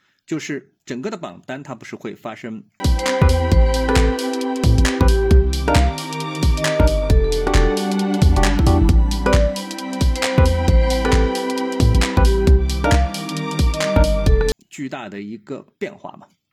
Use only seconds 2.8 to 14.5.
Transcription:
Already playing: string section G3 C4 D4 G5 B5, ambient pad C4 E4 G4 B5
2.84 kick, open hi-hat
2.99 vibraphone C5, closed hi-hat
3.07 clap, closed hi-hat
3.21 808-style bass E2, tine electric piano C4 G4 B4, kick
3.29 open hi-hat
3.52 808-style bass A1, vibraphone C5, kick, closed hi-hat
3.66 vibraphone C5
3.74 open hi-hat
3.89 tine electric piano C4 G4 B4, vibraphone A4, cross-stick, closed hi-hat
3.96 808-style bass A1, clap, closed hi-hat
4.19 open hi-hat
4.33 closed hi-hat
4.41 closed hi-hat
4.56 closed hi-hat
4.64 808-style bass A2, kick, open hi-hat
4.78 808-style bass A1, closed hi-hat
4.86 clap, closed hi-hat
5.01 808-style bass A1, tine electric piano C4 G4 B4, kick
5.08 vibraphone G4, open hi-hat
5.31 808-style bass C2, string section D#3, ambient pad C4 D#4 A#4, kick, closed hi-hat
5.50 string section D6, open hi-hat
5.68 tine electric piano D4 D#4 A#4, vibraphone F5, cross-stick, closed hi-hat
5.72 808-style bass C2, string section A#5, clap, closed hi-hat
5.98 open hi-hat
6.13 closed hi-hat
6.20 closed hi-hat
6.35 closed hi-hat
6.43 kick, open hi-hat
6.57 vibraphone D#5, closed hi-hat
6.65 clap, closed hi-hat
6.80 808-style bass G1, tine electric piano D4 D#4 A#4, kick
6.87 open hi-hat
7.10 808-style bass E1, ambient pad G3 D4 F#5 B5, string section D4, vibraphone A4, kick, closed hi-hat
7.24 vibraphone A4
7.29 string section F#5, open hi-hat
7.36 string section G3
7.47 tine electric piano D4 F#4 G4, cross-stick, closed hi-hat
7.55 808-style bass E1, vibraphone A4, clap, closed hi-hat
7.77 open hi-hat
7.92 closed hi-hat
7.99 closed hi-hat
8.14 closed hi-hat
8.22 808-style bass E2, kick, open hi-hat
8.36 808-style bass E1, tine electric piano D4 F#4 G4, closed hi-hat
8.44 808-style bass G1, clap, closed hi-hat
8.59 vibraphone E4, kick
8.67 808-style bass E2, tine electric piano D4 F#4 G4, vibraphone E4, open hi-hat
8.81 808-style bass G1
8.89 808-style bass A1, ambient pad G3 C4 E4, string section C4, kick, closed hi-hat
9.11 open hi-hat
9.15 string section B5
9.26 tine electric piano C4 G4 B4, vibraphone D5, cross-stick, closed hi-hat
9.34 808-style bass A1, clap, closed hi-hat
9.55 string section G5, open hi-hat
9.71 closed hi-hat
9.79 closed hi-hat
9.93 closed hi-hat
10.01 kick, open hi-hat
10.16 vibraphone C5, closed hi-hat
10.23 clap, closed hi-hat
10.38 808-style bass E2, tine electric piano C4 G4 B4, kick
10.46 open hi-hat
10.68 808-style bass A1, vibraphone C5, kick, closed hi-hat
10.83 vibraphone C5
10.90 open hi-hat
11.05 tine electric piano C4 G4 B4, vibraphone A4, cross-stick, closed hi-hat
11.13 808-style bass A1, clap, closed hi-hat
11.35 open hi-hat
11.50 closed hi-hat
11.58 closed hi-hat
11.72 closed hi-hat
11.80 808-style bass A2, kick, open hi-hat
11.95 808-style bass A1, closed hi-hat
12.02 clap, closed hi-hat
12.17 808-style bass A1, tine electric piano C4 G4 B4, kick
12.25 vibraphone G4, open hi-hat
12.47 808-style bass C2, string section D#3, ambient pad C4 D#4 A#4, kick, closed hi-hat
12.59 string section D6
12.70 open hi-hat
12.84 tine electric piano D4 D#4 A#4, vibraphone F5, cross-stick, closed hi-hat
12.92 808-style bass C2, clap, closed hi-hat
13.11 string section A#5, open hi-hat
13.29 closed hi-hat
13.37 closed hi-hat
13.51 closed hi-hat
13.59 kick, open hi-hat
13.74 vibraphone D#5, closed hi-hat
13.81 clap, closed hi-hat
13.96 808-style bass G1, tine electric piano D4 D#4 A#4, kick
14.04 open hi-hat
14.26 808-style bass E1, string section D4, vibraphone A4, ambient pad F#5 B5, kick, closed hi-hat
14.41 vibraphone A4, cross-stick
14.48 string section G3, open hi-hat

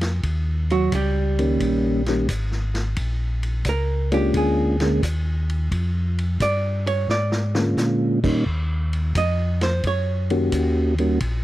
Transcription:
Already playing: tonewheel organ F2
0.01 snare, ride
0.23 tonewheel organ D#2, kick, ride
0.70 hollow-body jazz guitar F#3 F#4, ride
0.92 tonewheel organ C#2, hollow-body jazz guitar G3 G4, kick, hi-hat pedal, ride
1.39 tonewheel organ D#3 G3 A#3 C#4, ride
1.60 tonewheel organ A#1, kick, ride
2.06 tonewheel organ D#3 G3 A#3 C#4 G4, snare, ride
2.29 tonewheel organ G#1, kick, hi-hat pedal, ride
2.52 snare
2.74 snare, ride
2.96 tonewheel organ A#1, kick, ride
3.43 ride
3.65 tonewheel organ C#2, kick, hi-hat pedal, ride
3.69 hollow-body jazz guitar A#4
4.12 tonewheel organ G#3 A#3 C#4 D4 F4, hollow-body jazz guitar G4, ride
4.34 tonewheel organ D2, hollow-body jazz guitar G#4, kick, ride
4.80 tonewheel organ D3 G#3 A#3 C#4 G#4, snare, ride
5.03 tonewheel organ D#2, kick, hi-hat pedal, ride
5.50 ride
5.71 tonewheel organ F2, kick, ride
6.18 ride
6.40 tonewheel organ G2, hollow-body jazz guitar D5, kick, hi-hat pedal, ride
6.87 hollow-body jazz guitar C#5, ride
7.08 tonewheel organ G#2, hollow-body jazz guitar D5, snare
7.32 snare
7.55 tonewheel organ D3 G#3 A#3 C#4 F4, snare
7.77 tonewheel organ A#2, snare, hi-hat pedal
8.23 tonewheel organ D#3 G3 A#3 C#4 D#4, kick, crash
8.46 tonewheel organ D#2, kick
8.93 ride
9.15 tonewheel organ F2, hollow-body jazz guitar D#5, kick, hi-hat pedal, ride
9.61 hollow-body jazz guitar C5, snare, ride
9.84 tonewheel organ F#2, hollow-body jazz guitar C#5, kick, ride
10.30 tonewheel organ D#3 A#3 C#4 F#4 G4, ride
10.52 tonewheel organ D#2, kick, hi-hat pedal, ride
10.98 tonewheel organ D#3 G3 A#3 C#4 F#4, ride
11.20 tonewheel organ A#1, kick, ride

